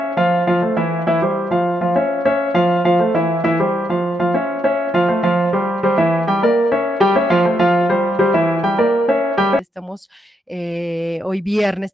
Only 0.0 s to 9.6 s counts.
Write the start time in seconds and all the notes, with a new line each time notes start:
Already playing: C#4 C#5 E5
0.17 F3 F4 F5
0.47 F3 F4 F5
0.62 A3 A4 C5
0.77 E3 E4 E5
1.07 E3 E4 E5
1.22 G3 G4 C5
1.51 F3 F4 F5
1.81 F3 F4 F5
1.96 C#4 C#5 E5
2.25 C#4 C#5 E5
2.54 F3 F4 F5
2.85 F3 F4 F5
2.99 A3 A4 C5
3.14 E3 E4 E5
3.44 E3 E4 E5
3.59 G3 G4 C5
3.89 F3 F4 F5
4.19 F3 F4 F5
4.34 C#4 C#5 E5
4.64 C#4 C#5 E5
4.94 F3 F4 F5
5.08 A3 A4 C5
5.23 F3 F4 F5
5.53 G3 G4 C5
5.83 G3 G4 C5
5.98 E3 E4 E5
6.27 G3 G4 G5
6.42 A#3 A#4 D5
6.71 C#4 C#5 E5
7.00 G3 G4 G5
7.16 C#4 C#5 E5
7.30 F3 F4 F5
7.45 A3 A4 C5
7.59 F3 F4 F5
7.89 G3 G4 C5
8.19 G3 G4 C5
8.34 E3 E4 E5
8.63 G3 G4 G5
8.78 A#3 A#4 D5
9.08 C#4 C#5 E5
9.37 G3 G4 G5
9.53 C#4 C#5 E5